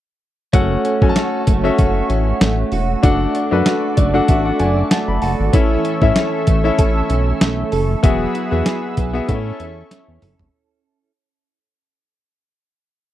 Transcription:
0.53 0.77 F#1 loud
0.53 1.47 A3 medium
0.53 0.89 C#4 medium
0.53 0.89 F#4 medium
0.53 0.89 A4 medium
0.53 0.90 F#5 medium
0.53 kick loud
0.53 closed hi-hat medium
0.85 2.09 C#4 medium
0.85 closed hi-hat medium
1.02 1.12 F#2 loud
1.02 1.47 C#4 medium
1.02 1.48 F#4 medium
1.02 1.48 A4 medium
1.02 1.08 G#5 medium
1.02 kick loud
1.09 1.51 A5 medium
1.16 1.78 F#4 medium
1.16 snare loud
1.16 closed hi-hat medium
1.47 1.71 F#1 medium
1.47 2.41 A3 medium
1.47 kick medium
1.47 closed hi-hat medium
1.64 2.58 C#4 medium
1.64 2.59 F#4 medium
1.64 2.59 A4 medium
1.64 2.59 E5 medium
1.78 2.02 F#1 loud
1.78 2.72 F#4 medium
1.78 kick medium
1.78 closed hi-hat medium
2.10 2.33 A1 loud
2.10 3.10 C#4 medium
2.10 closed hi-hat medium
2.41 2.64 A1 medium
2.41 3.03 A3 medium
2.41 snare loud
2.41 closed hi-hat medium
2.72 2.96 E1 medium
2.72 3.66 F#4 medium
2.72 open hi-hat medium
3.03 3.27 F#1 loud
3.03 3.97 A3 medium
3.03 3.39 D4 medium
3.03 3.39 F#4 medium
3.03 3.39 A4 medium
3.03 5.51 D5 medium
3.03 3.40 F#5 medium
3.03 kick loud
3.03 closed hi-hat medium
3.35 4.59 D4 medium
3.35 closed hi-hat medium
3.51 3.62 F#2 loud
3.51 3.97 D4 medium
3.51 3.98 F#4 medium
3.51 3.98 A4 medium
3.51 3.98 B4 medium
3.66 4.28 F#4 medium
3.66 snare loud
3.66 closed hi-hat medium
3.97 4.21 F#1 medium
3.97 4.91 A3 medium
3.97 4.26 D5 medium
3.97 kick medium
3.97 closed hi-hat medium
4.14 5.08 D4 medium
4.14 5.09 F#4 medium
4.14 5.09 A4 medium
4.14 4.44 F#5 medium
4.28 4.52 A1 loud
4.28 5.21 F#4 medium
4.28 4.44 E5 medium
4.28 kick medium
4.28 closed hi-hat medium
4.46 4.59 F#5 medium
4.60 4.83 F#1 loud
4.60 5.60 D4 medium
4.60 4.89 G#5 medium
4.60 closed hi-hat medium
4.91 6.47 A3 medium
4.91 5.07 A5 medium
4.91 snare loud
4.91 closed hi-hat medium
5.08 5.19 F#1 medium
5.08 5.21 B5 medium
5.22 5.35 F#1 medium
5.22 5.60 F#4 medium
5.22 5.51 A5 medium
5.22 open hi-hat medium
5.40 5.50 G#1 loud
5.53 5.77 A1 loud
5.53 8.03 E3 medium
5.53 5.89 C#4 medium
5.53 5.89 E4 medium
5.53 5.89 A4 medium
5.53 8.01 E5 medium
5.53 5.90 E5 medium
5.53 8.01 C#6 medium
5.53 8.01 E6 loud
5.53 kick loud
5.53 closed hi-hat medium
5.85 7.08 C#4 medium
5.85 closed hi-hat medium
6.02 6.12 A2 loud
6.02 6.47 C#4 medium
6.02 6.48 E4 medium
6.02 6.48 A4 medium
6.02 6.48 E5 medium
6.02 kick loud
6.16 6.77 A4 medium
6.16 snare loud
6.16 closed hi-hat medium
6.47 6.71 A1 medium
6.47 7.40 A3 medium
6.47 kick medium
6.47 closed hi-hat medium
6.64 7.58 C#4 medium
6.64 7.59 E4 medium
6.64 7.59 A4 medium
6.64 7.59 E5 medium
6.78 7.02 A1 loud
6.78 7.71 A4 medium
6.78 kick medium
6.78 closed hi-hat medium
7.09 7.33 B1 medium
7.09 8.10 C#4 medium
7.09 closed hi-hat medium
7.41 7.64 B1 medium
7.41 8.10 A3 medium
7.41 snare loud
7.41 closed hi-hat medium
7.72 7.96 F#1 medium
7.72 8.10 A4 medium
7.72 open hi-hat medium
8.03 8.27 E1 loud
8.03 9.35 F#3 medium
8.03 8.39 B3 medium
8.03 8.39 F#4 medium
8.03 9.27 G#4 medium
8.03 8.39 G#4 medium
8.03 8.40 E5 medium
8.03 9.27 F#5 medium
8.03 9.27 B5 medium
8.03 10.51 E6 medium
8.03 kick loud
8.03 closed hi-hat medium
8.35 9.60 E4 medium
8.35 closed hi-hat medium
8.51 8.63 E2 loud
8.51 8.97 B3 medium
8.51 8.97 F#4 medium
8.51 8.98 G#4 medium
8.51 8.98 E5 medium
8.66 9.35 G#4 medium
8.66 snare loud
8.66 closed hi-hat medium
8.97 9.21 B1 medium
8.97 9.29 B3 medium
8.97 kick medium
8.97 closed hi-hat medium
9.13 9.26 B3 medium
9.13 9.28 F#4 medium
9.13 9.28 G#4 medium
9.13 9.28 E5 medium
9.28 9.52 A2 loud
9.28 9.35 B3 medium
9.28 9.91 C#4 medium
9.28 10.29 E4 medium
9.28 10.29 A4 medium
9.28 10.52 A4 medium
9.28 10.52 E5 medium
9.28 10.29 E5 medium
9.28 10.52 C#6 medium
9.28 kick medium
9.28 closed hi-hat medium
9.34 10.32 C#4 medium
9.60 9.83 E2 medium
9.60 11.11 E4 medium
9.60 closed hi-hat medium
9.91 11.10 C#4 medium
9.91 snare medium
9.91 closed hi-hat medium
10.08 10.19 E2 medium
10.22 10.35 F#1 medium
10.22 11.10 A4 medium
10.22 mid tom medium
10.22 open hi-hat medium
10.39 10.50 G#1 medium
10.39 floor tom medium

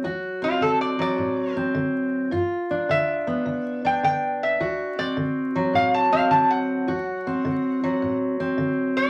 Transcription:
0.00 0.57 D2 medium
0.00 0.98 F#3 medium
0.04 2.30 F#4 medium
0.42 1.55 C4 medium
0.42 0.62 F4 medium
0.61 1.14 D3 medium
0.61 0.80 A4 medium
0.81 0.99 D5 medium
0.99 2.32 F#3 medium
0.99 1.56 D5 medium
1.18 1.71 A2 medium
1.57 2.30 C4 medium
1.75 2.28 D3 medium
2.31 2.85 G2 medium
2.31 4.57 F4 medium
2.71 3.84 D4 medium
2.89 3.42 D3 medium
2.89 3.82 E5 medium
3.27 4.58 B3 medium
3.46 3.99 D3 medium
3.85 4.98 D4 medium
3.85 4.03 G5 medium
4.03 4.56 D3 medium
4.03 4.40 G5 medium
4.43 4.97 E5 medium
4.60 5.13 D2 medium
4.60 6.88 F#4 medium
4.99 6.12 C4 medium
4.99 5.17 D5 medium
5.17 5.70 D3 medium
5.56 7.83 F#3 medium
5.74 6.27 A2 medium
5.74 5.93 F5 medium
5.94 6.12 A5 medium
6.13 6.90 C4 medium
6.13 6.30 F5 medium
6.30 6.83 D3 medium
6.30 6.49 A5 medium
6.50 8.17 F#5 medium
6.87 7.40 D2 medium
6.87 9.10 F#4 medium
7.27 8.39 C4 medium
7.45 7.98 D3 medium
7.84 9.10 F#3 medium
8.02 8.55 A2 medium
8.40 9.10 C4 medium
8.58 9.10 D3 medium
8.97 9.10 D5 loud

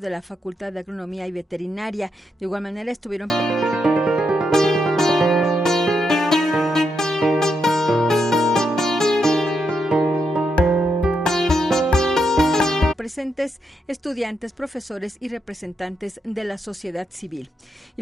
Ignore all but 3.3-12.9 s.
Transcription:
3.30 3.90 A#2 medium
3.30 3.90 D4 medium
3.30 3.65 F4 medium
3.30 3.90 D#5 medium
3.30 4.17 F5 medium
3.30 3.54 G5 medium
3.40 3.84 D5 medium
3.50 3.72 C5 medium
3.62 4.06 A#4 medium
3.73 3.96 C5 medium
3.84 4.51 D#3 medium
3.84 4.58 D5 medium
3.96 5.15 C5 medium
4.07 5.34 A#4 medium
4.18 4.58 G#4 medium
4.29 4.52 G4 medium
4.40 4.85 F4 medium
4.52 5.24 D#3 medium
4.52 4.75 G4 medium
4.52 4.95 G4 medium
4.63 5.87 G#4 medium
4.75 5.93 G4 medium
4.86 6.37 F4 medium
4.98 5.48 D#4 medium
4.98 5.39 F4 medium
5.09 6.59 D4 medium
5.21 6.59 F3 medium
5.42 6.53 D5 medium
5.65 6.11 F4 medium
5.65 6.92 A#4 medium
5.87 6.09 G#4 medium
6.09 6.30 D4 medium
6.09 7.46 G#4 medium
6.31 6.74 D#4 medium
6.53 7.21 D#3 medium
6.75 6.81 D#4 medium
6.99 7.40 G4 medium
7.22 7.94 D#3 medium
7.42 7.48 G4 medium
7.64 8.33 D#4 medium
7.64 8.10 A#4 medium
7.88 9.28 A#2 medium
8.10 8.31 G#4 medium
8.10 9.04 G5 medium
8.32 9.95 D#4 medium
8.32 8.56 A#4 medium
8.55 9.30 D4 medium
8.55 8.62 G4 medium
8.78 8.99 F4 medium
8.78 9.89 D5 medium
9.00 9.22 G#4 medium
9.23 9.90 D#3 medium
9.23 10.31 G4 medium
9.69 11.20 F4 medium
9.91 10.63 D#3 medium
10.35 11.98 D#4 medium
10.58 11.98 F3 medium
10.58 calabash thump medium
10.58 calabash click medium
11.03 11.92 G4 medium
11.03 calabash thump medium
11.14 calabash click soft
11.25 12.77 F4 medium
11.25 11.47 F4 medium
11.25 calabash click medium
11.49 11.71 D#4 medium
11.49 calabash thump medium
11.70 12.94 C4 medium
11.70 11.77 F4 medium
11.92 12.94 G4 medium
11.92 12.14 G4 medium
11.92 calabash thump medium
11.92 calabash click medium
12.05 calabash click soft
12.16 12.37 A#4 medium
12.37 12.94 D#3 medium
12.37 12.54 A#4 medium
12.37 calabash thump medium
12.53 12.60 G#4 medium
12.59 12.82 D#4 medium
12.59 12.94 G4 medium
12.59 calabash click medium
12.82 12.94 D#4 medium
12.82 calabash thump medium
12.82 calabash click soft

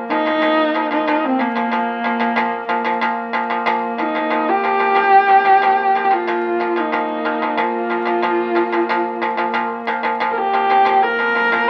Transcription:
0.00 0.40 A#3 medium
0.10 0.23 A#2 medium
0.10 0.23 F3 medium
0.10 0.87 D#4 loud
0.26 0.39 A#2 medium
0.26 0.39 F3 medium
0.41 0.68 A#2 medium
0.41 0.68 F3 medium
0.41 5.63 A#3 medium
0.74 0.87 A#2 medium
0.74 0.88 F3 medium
0.91 1.04 A#2 medium
0.91 1.04 F3 medium
0.91 1.27 D#4 medium
1.07 1.33 A#2 medium
1.07 1.33 F3 medium
1.25 1.43 C4 medium
1.39 1.52 A#2 medium
1.39 1.53 F3 medium
1.39 3.15 A#3 medium
1.55 1.68 A#2 medium
1.55 1.69 F3 medium
1.71 1.97 A#2 medium
1.71 1.98 F3 medium
2.04 2.17 A#2 medium
2.04 2.18 F3 medium
2.20 2.33 A#2 medium
2.20 2.33 F3 medium
2.36 2.62 A#2 loud
2.36 2.63 F3 loud
2.69 2.82 A#2 medium
2.69 2.82 F3 medium
2.84 2.98 A#2 medium
2.84 2.98 F3 medium
3.01 3.27 A#2 medium
3.01 3.28 F3 loud
3.33 3.47 A#2 medium
3.33 3.47 F3 medium
3.50 3.63 A#2 medium
3.50 3.63 F3 medium
3.66 3.92 A#2 loud
3.66 3.93 F3 loud
3.98 4.12 A#2 medium
3.98 4.12 F3 medium
3.98 4.51 D#4 medium
4.15 4.28 A#2 medium
4.15 4.29 F3 medium
4.30 4.57 A#2 medium
4.30 4.58 F3 medium
4.49 6.05 G4 loud
4.64 4.77 A#2 medium
4.64 4.77 F3 medium
4.79 4.93 A#2 medium
4.79 4.93 F3 medium
4.95 5.22 A#2 medium
4.95 5.23 F3 loud
5.28 5.42 A#2 medium
5.28 5.42 F3 medium
5.45 5.58 A#2 medium
5.45 5.59 F3 medium
5.62 5.88 A#2 medium
5.62 5.89 F3 loud
5.62 10.85 A#3 medium
5.95 6.08 A#2 medium
5.95 6.09 F3 medium
6.05 6.14 G4 medium
6.11 6.24 A#2 medium
6.11 6.24 F3 medium
6.11 6.81 F4 medium
6.27 6.53 A#2 medium
6.27 6.54 F3 medium
6.60 6.73 A#2 medium
6.60 6.73 F3 medium
6.76 6.89 A#2 medium
6.76 6.90 F3 medium
6.76 7.63 D#4 medium
6.92 7.19 A#2 medium
6.92 7.19 F3 medium
7.25 7.38 A#2 medium
7.25 7.39 F3 medium
7.42 7.55 A#2 medium
7.42 7.55 F3 medium
7.57 7.84 A#2 medium
7.57 7.84 F3 medium
7.62 9.51 F4 medium
7.90 8.03 A#2 medium
7.90 8.04 F3 medium
8.05 8.19 A#2 medium
8.05 8.20 F3 medium
8.22 8.49 A#2 medium
8.22 8.50 F3 medium
8.55 8.69 A#2 medium
8.55 8.69 F3 medium
8.72 8.86 A#2 medium
8.72 8.86 F3 medium
8.89 9.15 A#2 loud
8.89 9.16 F3 loud
9.22 9.35 A#2 medium
9.22 9.35 F3 medium
9.37 9.51 A#2 medium
9.37 9.51 F3 medium
9.54 9.80 A#2 medium
9.54 9.81 F3 loud
9.87 10.00 A#2 medium
9.87 10.01 F3 medium
10.03 10.17 A#2 medium
10.03 10.17 F3 medium
10.20 10.47 A#2 medium
10.20 10.47 F3 loud
10.32 10.39 A#4 medium
10.38 11.04 G4 loud
10.53 10.66 A#2 medium
10.53 10.67 F3 medium
10.70 10.83 A#2 medium
10.70 10.83 F3 medium
10.85 11.12 A#2 medium
10.85 11.12 F3 loud
10.85 11.70 A#3 medium
11.02 11.70 A#4 loud
11.19 11.32 A#2 medium
11.19 11.32 F3 medium
11.35 11.48 A#2 medium
11.35 11.49 F3 medium
11.52 11.70 A#2 medium
11.52 11.70 F3 loud

